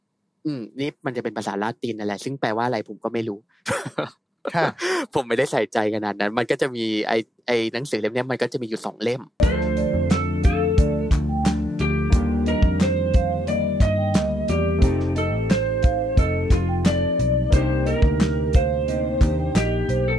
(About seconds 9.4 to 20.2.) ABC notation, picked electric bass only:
X:1
M:4/4
L:1/16
Q:1/4=89
K:Cdor
V:1 name="Picked electric bass" clef=bass
D,,3 F,,4- F,, D,,2 D,,4 D,,2 | E,,3 F,,6- F,, G,,2 D,,2 =E,,2 | F,,,3 A,,,4- A,,, F,,,2 F,,,4 =B,,,2 | C,,3 D,,6- D,, E,,2 B,,,2 =B,,,2 |]